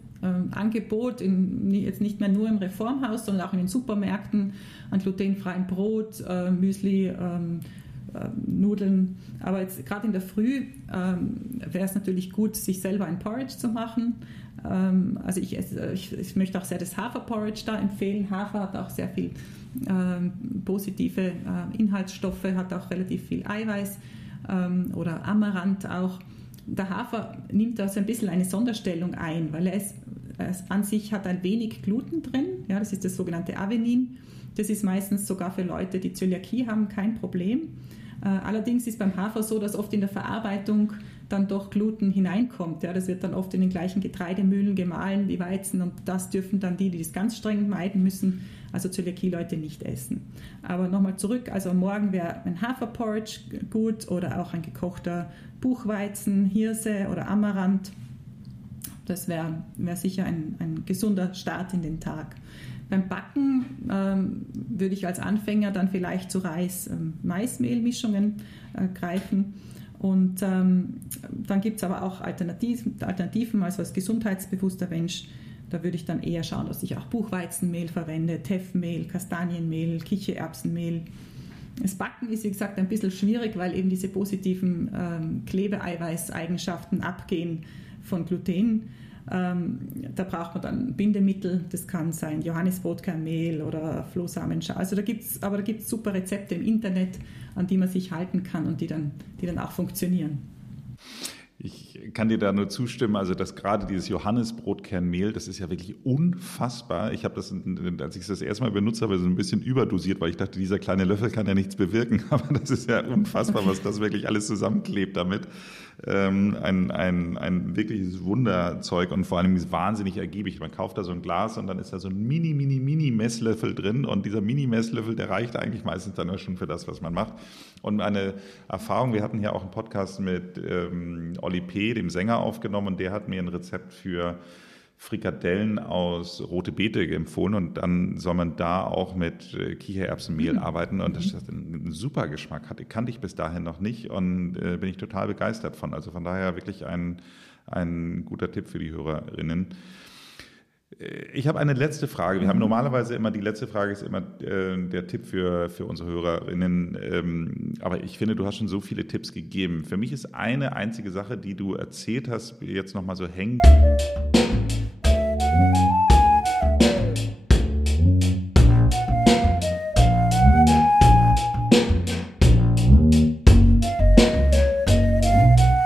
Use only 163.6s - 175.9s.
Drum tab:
HH |xxxxxxx|xxxxxxx|xxxxxxx|xxxxxxx|
SD |--o----|--o----|--o---o|--oo---|
BD |o------|o---o--|o------|o---o--|

HH |xxxxxxx|
SD |--oo---|
BD |o------|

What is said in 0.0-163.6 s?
ähm, Angebot, in, jetzt nicht mehr nur im Reformhaus, sondern auch in den Supermärkten an glutenfreiem Brot, äh, Müsli, ähm, äh, Nudeln. Aber jetzt gerade in der Früh ähm, wäre es natürlich gut, sich selber ein Porridge zu machen. Ähm, also ich, ich, ich, möchte auch sehr das Haferporridge da empfehlen. Hafer hat auch sehr viel ähm, positive äh, Inhaltsstoffe, hat auch relativ viel Eiweiß ähm, oder Amaranth auch. Der Hafer nimmt da so ein bisschen eine Sonderstellung ein, weil er es, es an sich hat ein wenig Gluten drin. Ja, das ist das sogenannte Avenin. Das ist meistens sogar für Leute, die Zöliakie haben, kein Problem. Äh, allerdings ist beim Hafer so, dass oft in der Verarbeitung dann doch Gluten hineinkommt. Ja, das wird dann oft in den gleichen Getreidemühlen gemahlen wie Weizen und das dürfen dann die, die das ganz streng meiden müssen, also Zöliakie-Leute nicht essen. Aber nochmal zurück, also morgen wäre ein Haferporridge gut oder auch ein gekochter Buchweizen, Hirse oder Amaranth. Das wäre wär sicher ein, ein gesunder Start in den Tag. Beim Backen ähm, würde ich als Anfänger dann vielleicht zu Reis-Maismehlmischungen ähm, äh, greifen. Und ähm, dann gibt es aber auch Alternativen, Alternativen, also als gesundheitsbewusster Mensch, da würde ich dann eher schauen, dass ich auch Buchweizenmehl verwende, Teffmehl, Kastanienmehl, Kichererbsenmehl. Das Backen ist, wie gesagt, ein bisschen schwierig, weil eben diese positiven ähm, Klebeeiweißeigenschaften abgehen von Gluten. Ähm, da braucht man dann Bindemittel, das kann sein Johannisbrotkernmehl oder Flohsamenschale. Also da gibt's, aber da gibt es super Rezepte im Internet, an die man sich halten kann und die dann, die dann auch funktionieren. Ich kann dir da nur zustimmen, also dass gerade dieses Johannisbrotkernmehl, das ist ja wirklich unfassbar. Ich habe das, als ich das erste Mal benutzt habe, so ein bisschen überdosiert, weil ich dachte, dieser kleine Löffel kann ja nichts bewirken. Aber das ist ja unfassbar, was das wirklich alles zusammenklebt damit. Ähm, ein, ein, ein wirkliches Wunderzeug und vor allem ist wahnsinnig ergiebig. Man kauft da so ein Glas und dann ist da so ein mini, mini, mini Messlöffel drin und dieser mini Messlöffel, der reicht eigentlich meistens dann schon für das, was man macht. Und eine Erfahrung, wir hatten hier auch einen Podcast mit ähm, Olli P., dem Sänger, aufgenommen und der hat mir ein Rezept für Frikadellen aus rote Beete empfohlen und dann soll man da auch mit äh, Kichererbsenmehl mhm. arbeiten und das ist ein super Geschmack hatte kannte ich bis dahin noch nicht und äh, bin ich total begeistert von. Also von daher wirklich ein ein guter Tipp für die Hörerinnen. Äh, ich habe eine letzte Frage. Wir haben mhm. normalerweise immer, die letzte Frage ist immer äh, der Tipp für, für unsere Hörerinnen. Ähm, aber ich finde, du hast schon so viele Tipps gegeben. Für mich ist eine einzige Sache, die du erzählt hast, jetzt nochmal so hängen